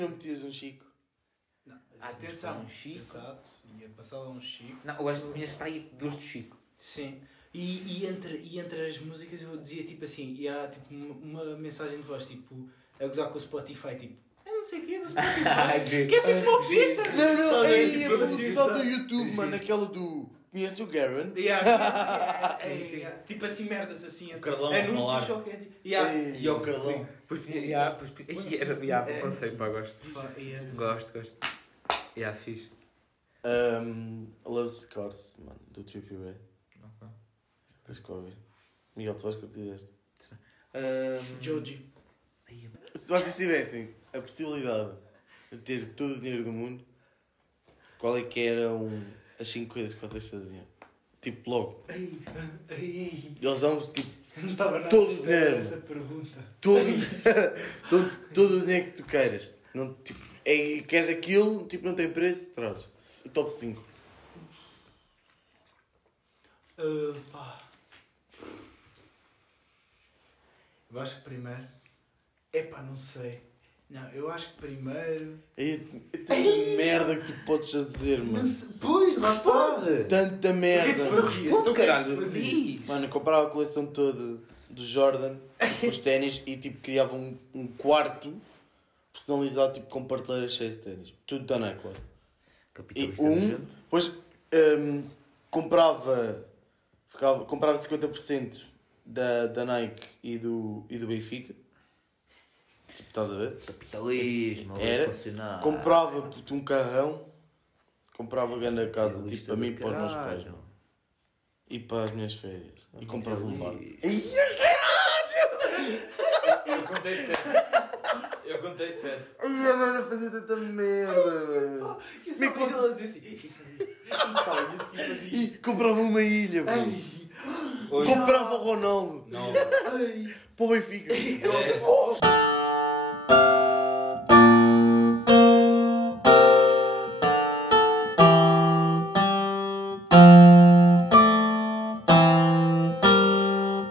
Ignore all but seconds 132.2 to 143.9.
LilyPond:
<<
  \new Staff \with { instrumentName = "Harpsichord" } { \time 4/4 \key c \mixolydian \tempo 4 = 62 << { a'4 f''4 d''4 c''4 | bes'4. a'8 g'4.~ g'16 r16 | f'4 d''4 c''4 bes'4 | } \\ { d'2 d'2 | c'1 | c'2 c'2 | } >> }
  \new Staff \with { instrumentName = "Harpsichord" } { \clef bass \time 4/4 \key c \mixolydian d4 c4 bes,4 bes4 | c4 d4 e4 g4 | f4 a4 e4 g4 | }
>>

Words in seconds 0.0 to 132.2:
não metias um Chico. Não, mas atenção. um Chico. Exato. Ia passar lá um Chico. Não, eu acho que tinhas para aí duas do Chico. Sim. E, e, entre, e entre as músicas eu dizia tipo assim, e há tipo uma, uma mensagem de voz tipo, a gozar com o Spotify, tipo, eu não sei o que é do Spotify. giro. Quer ser palpita? Não, não, aí tipo, a publicidade assim, do YouTube, mano, aquela do. O Garen? Yeah, Sim, é, sim. é, tipo assim merdas assim. O Carlão a Anúncios falar. só que é tipo. Yeah. Ei. E ao Carlão. Pois, já, pois, e era, já, É. conceito, pá, gosto. Yeah. Gosto, gosto. Já, fixe. Um, Love Scars, mano, do Trippy Ray. Ok. Tens que ouvir. Miguel, tu vais curtir deste. Ahm, Joji. Se vocês tivessem a possibilidade de ter todo o dinheiro do mundo, qual é que eram as 5 coisas que vocês faziam? Tipo, logo. Ai, ai, Eles dão-vos tipo, não estava nada Todo esperar dinheiro. essa pergunta. todo, todo, todo o dinheiro que tu queiras. Não, tipo, é, queres aquilo, tipo, não tem preço, trazes. Top 5. Ah, pá. Eu acho que primeiro. Epá, não sei. Não, eu acho que primeiro. É, é tanta merda que tu podes fazer, mano. Pois, lá está. Tanta O que é merda. que? Responde, Então, o que é que caralho! Mano, eu comprava a coleção toda do Jordan, os ténis, e tipo criava um, um quarto personalizado tipo, com prateleiras cheias de ténis. Tudo da Nike, claro. E um, depois hum, comprava, ficava, comprava 50% da, da Nike e do, e do Benfica. Tipo, estás a ver? Capitalismo, ali Era. a funcionar. Comprava puto, um carrão, comprava grande a casa, tipo, para mim e para os meus caralho. pais. mano. E para as minhas férias. E comprava um bar. Eu contei certo. Eu contei certo. Ai, mano, eu fazia tanta merda, mano. Eu só conta- ela dizer assim. "E fazia- Então, isso que fazia E isto. comprava uma ilha, mano. Hoje, Comprava o Ronaldo não. para o Benfica. É.